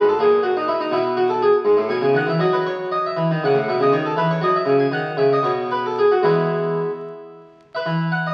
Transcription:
Already playing: G#2
0.08 A4
0.19 A#2 G#4
0.43 F#4
0.57 D#4
0.68 E4
0.81 D#4
0.91 B2 E4
1.17 F#4
1.29 A4
1.42 G#4
1.65 G#2
1.77 A2
1.89 B2 G#5
2.02 C#3
2.14 D#3 F#5
2.27 E3 E5
2.39 F#3 D#5
2.53 B4
2.66 C#5
2.92 D#5
3.06 E5
3.17 E3
3.31 D#3
3.44 C#3 F#5
3.54 A2
3.68 B2 E5
3.80 C#3 D#5
3.92 D#3 C#5
4.06 A4
4.17 E3 B4
4.31 C#5
4.41 F#3 D#5
4.56 E5
4.66 C#3
4.80 G#5
4.92 D#3 F#5
5.17 C#3 E5
5.33 D#5
5.43 B2 C#5
5.71 B4
5.86 A4
5.99 G#4
6.12 F#4
6.23 E3 G#3 B3 E4
7.75 B4 E5
7.86 E3
8.12 F#5
8.27 D#5

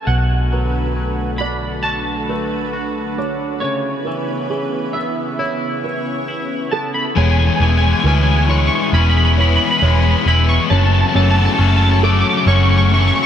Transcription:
0.07 B1 B2 D3 A3 F#4 B4 F#5
0.52 F#3 B4
0.96 F#3
1.38 D4 D5 B5
1.83 F#4 B4 A5
2.29 A3 B4
2.73 F#4
3.18 D4 C#5
3.60 C#3 B3 C#5
3.65 E4 B4
4.05 E3 B4
4.50 E3 G#4
4.93 B3 E5
5.39 E4 C#5
5.84 B4
6.28 E4
6.71 B3 A4 A5
6.94 B5
7.15 E1 E2 E3 G#3 B3 E4 G#4 C#5 G#5
7.23 G#5
7.31 G#5
7.39 G#5
7.47 G#5
7.55 G#5
7.60 E1 E3 G#3 B3 E4 G#4 G#5
7.69 G#5
7.78 G#5
7.85 G#5
7.92 G#5
8.00 G#5
8.04 D2 E3 G#3 B3 C#4 E4 G#4 B4 G#5
8.15 G#5
8.23 G#5
8.30 G#5
8.38 G#5
8.46 E3 G#3 B3 C#5 G#5 C#6
8.51 G#3 E4 G#4
8.58 C#6
8.67 C#6
8.75 C#6
8.82 C#6
8.93 E1 E3 G#3 B3 C#4 E4 G#4 B4 B5
9.02 B5
9.09 B5
9.17 B5
9.25 B5
9.33 B5
9.38 E3 G#3 B3 E4 G#4 C#5 B5
9.47 B5
9.56 B5
9.65 B5
9.71 B5
9.79 E1 E3 G#3 C#5 B5
9.83 B3 E4 G#4 B5
9.94 B5
10.03 B5
10.11 B5
10.18 B5
10.26 E1 E3 G#3 B3 E4 G#4 B5
10.49 C#6
10.70 F#1 F#2 C#3 F#3 A3 C#4 F#4 C#5 E5 A5
10.78 A5
10.85 A5
10.94 A5
11.01 A5
11.08 A5
11.14 F#1 F#2 C#3 E3 F#3 A3 C#4 F#4 C#5 A5
11.23 A5
11.30 A5
11.38 A5
11.45 A5
11.54 A5
11.58 F#1 F#2 C#3 F#3 A3 C#4 F#4 A5
11.68 A5
11.76 A5
11.84 A5
11.91 A5
12.03 F#2 C#3 F#3 A3 C#4 F#4 A4 D6
12.12 D6
12.20 D6
12.29 D6
12.37 D6
12.47 F#1 F#2 C#3 F#3 A3 C#4 F#4 C#5 F#5 C#6
12.55 C#6
12.63 C#6
12.71 C#6
12.78 C#6
12.85 C#6
12.92 F#2 C#3 E3 F#3 A3 C#4 F#4 C#6
13.00 C#6
13.08 C#6
13.15 C#6

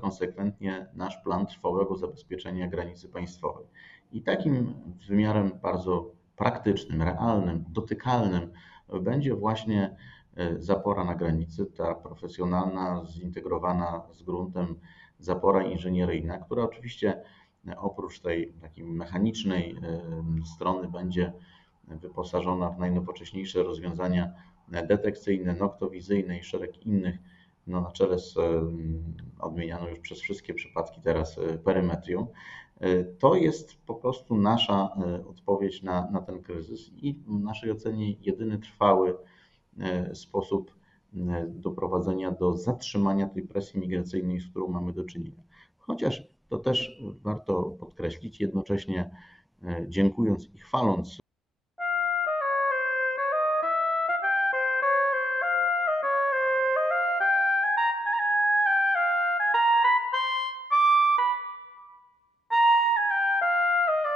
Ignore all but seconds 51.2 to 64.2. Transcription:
51.80 F5
52.27 D#5
52.41 C#5
52.71 C5
53.18 C#5
53.32 D#5
53.62 E5
54.09 F5
54.23 G5
54.53 C5
54.82 C#5
55.13 C5
55.42 F5
55.88 D#5
56.03 C#5
56.32 C5
56.76 D#5
56.91 F5
57.20 G5
57.63 G#5
57.77 A#5
58.06 G#5
58.13 A#5
58.19 G#5
58.66 G5
58.95 F5
59.40 G#5
59.54 A#5
59.84 B5
60.13 C6
60.72 D6
61.18 B5
62.51 A#5
62.97 G#5
63.11 G5
63.41 F5
63.88 D#5
64.04 D5

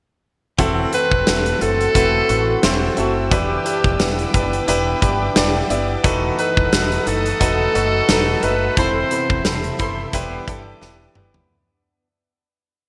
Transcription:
0.58 E1 E3 C4 E4 F#4 A4 F#5 A5 E6, kick, closed hi-hat
0.93 C4 E4 F#4 A4 B4, closed hi-hat
1.11 E1, kick
1.27 E1 A3 C4 E4 F#4 A4, snare, closed hi-hat
1.46 closed hi-hat
1.61 F#1 C4 E4 F#4 A4, closed hi-hat
1.81 closed hi-hat
1.94 E1 A3 C4 E4 F#4 B4, kick, closed hi-hat
2.28 A1 C4 E4 F#4 B4, closed hi-hat
2.63 E1 C4 E4 F#4 C5, snare, closed hi-hat
2.97 F#1 A3 C4 E4 F#4 A4, closed hi-hat
3.31 E1 E3 D4 E4 G4 B4 G5 D6, kick, closed hi-hat
3.65 D4 E4 G4 B4, closed hi-hat
3.84 E1, kick
3.99 E1 B3 D4 E4 G4 B4, snare, closed hi-hat
4.19 closed hi-hat
4.33 F#1 D4 E4 G4 B4, kick, closed hi-hat
4.53 closed hi-hat
4.68 E1 B3 D4 E4 G4 B4, closed hi-hat
5.01 G1 D4 E4 G4 B4 A5, kick, closed hi-hat
5.21 G5
5.35 E1 D4 E4 G4 D5 F#5, snare, closed hi-hat
5.56 G5
5.69 F#1 B3 D4 E4 G4 D5 E5, closed hi-hat
6.04 E1 E3 D#4 F#4 A4 B4 F#5 A5 D#6, kick, closed hi-hat
6.38 D#4 F#4 A4 B4, closed hi-hat
6.57 E1, kick
6.72 E1 A3 D#4 F#4 A4 B4, snare, closed hi-hat
6.92 closed hi-hat
7.06 F#1 D#4 F#4 A4 B4, closed hi-hat
7.26 closed hi-hat
7.40 E1 A3 D#4 F#4 A4 B4, kick, closed hi-hat
7.74 F#1 D#4 F#4 A4 B4, closed hi-hat
8.09 E1 D#4 F#4 A4 B4, snare, closed hi-hat
8.43 F#1 A3 D#4 F#4 A4 B4, closed hi-hat
8.77 E1 E3 C4 E4 A4 C5 E5 B5, kick, closed hi-hat
9.11 C3 B3 E4 A4 B5, closed hi-hat
9.30 E1, kick
9.45 E1 C3 E3 E4 A4 B5, snare, closed hi-hat
9.64 closed hi-hat
9.79 F#1 C3 B3 E4 A4 C5 B5 C6, kick, closed hi-hat
10.13 E1 E3 B3 D4 E4 G4 B4 D6, kick, closed hi-hat
10.47 G1 D4 E4 G4 A4, kick, closed hi-hat
10.81 E1 D4 E4 G4 B4, snare
11.15 F#1 B3 D4 E4 G4 B4, mid tom
11.34 floor tom

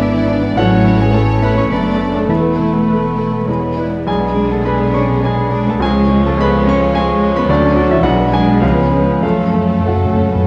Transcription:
Already playing: G#1 G#2 E3 B3 D4 G#4 A4 B4 D5 E5 G#5 A5 B5
0.00 D4 E5
0.14 E4
0.29 D4 D5
0.43 B3
0.56 A1 A2 E3 F#3 A3 C#4 F#4 C#5 F#5 A5
0.70 C#4
0.85 C#4 E4
1.00 G#3 C#4 G#4 G#5
1.13 E3 A3 C#4 A4 C#5 A5
1.27 C#4
1.42 B3 E4 B4 B5
1.57 C#4 C#5 C#6
1.70 F#1 F#2 A3 B3 D4 B4 D5 A5 B5
1.83 D4
1.98 A3 C#4 D4 C#5 D5
2.12 A3 D4 A5
2.17 A4
2.27 E1 E2 E3 A3 B3 E4 B4 E5 B5
2.41 B3
2.58 A3 E4
2.74 B3
2.87 A3 A4 B4
3.03 B3
3.18 E4 A4
3.32 B3 B4
3.46 E2 G#3 B3 C#5 B5
3.62 B3
3.77 E4 B4 D5
3.92 B3
4.06 B1 G#3 D4 G#4 D5 G#5 B5
4.21 B3
4.36 G#3 D4
4.49 A3 B3 A5
4.53 A4
4.64 G#3 B3 G#4 B4 D5 B5
4.79 B3
4.93 C#4 D4 C#5 C#6
5.08 B3
5.22 G#3 D5 G#5 B5
5.26 G#4
5.37 B3
5.52 D4 G#4
5.67 A3 B3 A4 A5
5.80 C#2 F3 G#3 C#4 F4 G#4 C#5 G#5 C#6
5.95 C#4
6.08 F3 G#3
6.23 A3 C#4 A5
6.28 A4
6.38 G#3 B3 G#4 B5
6.42 B4
6.51 C#4
6.66 G#3 C#4 F4 C#5 C#6
6.81 C#4
6.94 F3 G#3 G#4 C#5 G#5 C#6
7.08 C#4
7.22 G#3 F4
7.36 B3 C#4 B4 B5
7.47 D2 D3 F#3 A3 A4 D5 C#6
7.51 D4
7.63 C#4
7.76 C#4 D4 F#4
7.90 E3 C#4 E4 E5
8.03 B1 F#3 G#3 D4 F#4 B4 D5 F#5 B5
8.19 B3
8.33 G#3 D4 G#4 G#5
8.47 B3
8.61 C#2 F3 G#3 B3 C#4 F4 C#5 F5 B5
8.76 B3
8.90 C#4 G#4
9.07 B3
9.21 F#2 F3 A3 F4 A4 C#5 F5 A5
9.39 F#2 C#4
9.47 F#2
9.53 F#2 A3
9.63 F#2
9.69 F#2 C#4
9.79 F#2
9.84 F#2 F#3 A3 A4 C#5 F#5 A5
9.89 F#4
9.96 F#2 C#4
10.04 F#2
10.13 F#2 A3 C#4
10.20 F#2
10.28 F#2 C#4
10.32 F#2 B3
10.43 F#2

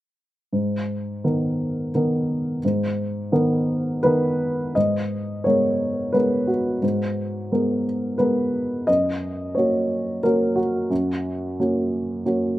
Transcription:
0.53 G#2
1.24 D#3 B3 A#4
1.95 D#3 B3 A#4
2.65 G#2
3.32 D#3 B3 A#4
4.03 D#3 B3 A#4 B4
4.75 G#2 D#5
5.44 G#3 B3 A#4 C#5
6.13 G#3 B3 A#4 B4
6.47 F#4
6.82 G#2
7.52 G#3 B3 A#4
8.18 G#3 B3 A#4 B4
8.87 F#2 D#5
9.55 A#3 C#4 F#4 C#5
10.23 A#3 C#4 F#4 A#4
10.56 F#4
10.90 F#2
11.60 A#3 C#4 F#4
12.26 A#3 C#4 F#4

